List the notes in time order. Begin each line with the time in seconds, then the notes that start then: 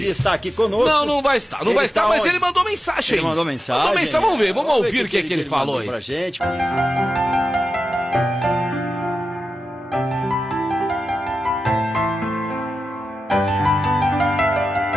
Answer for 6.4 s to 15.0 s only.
6.41 F2 C5 F5
6.60 G5
6.71 C3
6.77 F5
6.96 G3 G5
7.16 A5
7.27 C4
7.33 G5
7.54 F5
7.74 E5
7.93 F5
8.13 B2 D5 G5
8.42 F3 D5 F5 A5
8.72 D4
9.02 F4
9.92 C3 D5 E5 G5
10.11 A5
10.22 G3
10.31 B5
10.51 E4 A5
10.71 G5
10.80 G4
10.90 F5
11.09 G5
11.27 A5
11.45 B5
11.65 A2 C5 E5 A5
11.95 E3 E5 A5 C6
12.22 A3
12.50 C4
13.30 G2 B4 D5 G5
13.48 A5
13.59 D3
13.65 B5
13.84 B3 A5
14.02 G5
14.12 D4
14.20 F5
14.39 E5
14.56 D5
14.75 F5
14.93 E5